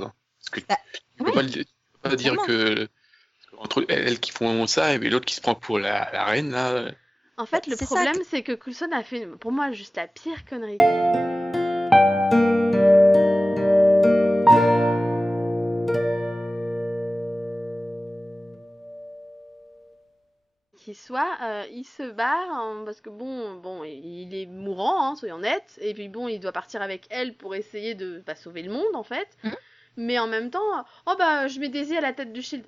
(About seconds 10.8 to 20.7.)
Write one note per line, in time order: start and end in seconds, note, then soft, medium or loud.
10.80 11.91 F3 medium
10.80 11.12 C4 soft
10.80 11.52 F4 soft
10.80 11.87 A4 soft
10.80 11.48 F5 medium
11.14 11.86 C4 soft
11.54 11.87 F4 soft
11.92 14.48 G2 soft
11.92 13.97 G5 medium
12.31 14.01 A#3 soft
12.73 13.55 G3 soft
13.14 14.42 D#4 soft
13.56 14.41 G3 soft
14.03 14.52 A#3 soft
14.47 18.53 A#2 soft
14.47 18.54 F3 soft
14.47 18.47 A#5 medium
14.52 15.87 D4 soft
14.52 15.94 F4 soft
14.56 15.88 A#4 soft
15.88 19.92 A#4 soft
15.94 19.98 D5 soft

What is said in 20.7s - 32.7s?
qui soit. Euh, il se barre hein, parce que bon, bon, il est mourant, hein, soyons honnêtes. Et puis bon, il doit partir avec elle pour essayer de bah, sauver le monde, en fait. Mhm. Mais en même temps, oh bah, je mets Daisy à la tête du Shield.